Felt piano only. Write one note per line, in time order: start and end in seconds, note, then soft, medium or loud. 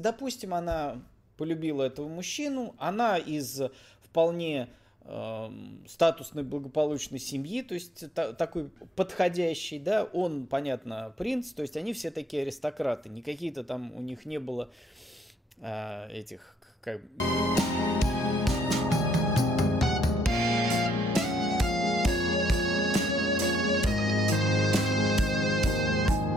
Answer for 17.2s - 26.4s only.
17.20 20.21 F1 medium
17.20 20.21 F2 medium
17.20 18.00 C3 medium
17.20 17.32 G#3 medium
17.34 17.77 G#3 medium
17.56 19.32 C4 medium
17.78 18.22 G#3 medium
18.02 18.46 C3 medium
18.24 18.68 G#3 medium
18.47 20.22 C2 medium
18.47 18.91 C3 medium
18.69 19.13 G#3 medium
18.92 19.81 C3 soft
19.14 19.57 G#3 medium
19.37 20.24 C4 medium
19.59 20.02 G#3 medium
19.82 20.25 C3 soft
20.04 20.25 G#3 medium
20.25 23.80 A#1 medium
20.25 23.80 A#2 medium
20.48 20.91 G#3 soft
20.70 21.58 F3 soft
20.92 21.35 G#3 soft
21.14 22.90 C#4 medium
21.37 21.81 G#3 soft
21.60 22.03 F3 soft
21.82 22.26 G#3 medium
22.04 23.80 F2 medium
22.04 22.49 F3 medium
22.27 22.71 G#3 soft
22.50 23.38 F3 soft
22.72 23.16 G#3 soft
22.96 23.82 C#4 medium
23.17 23.61 G#3 medium
23.40 23.83 F3 soft
23.62 23.84 G#3 medium
23.84 26.36 G#1 medium
23.84 26.36 G#2 medium
24.07 24.50 G#3 medium
24.29 25.17 D#3 soft
24.52 24.95 G#3 medium
24.74 26.36 C4 medium
24.97 25.39 G#3 medium
25.19 25.63 D#3 medium
25.41 25.85 G#3 medium
25.64 26.36 D#2 medium
25.64 26.08 D#3 medium
25.86 26.30 G#3 medium
26.09 26.36 D#3 soft
26.09 26.36 G#5 medium
26.31 26.36 G#3 medium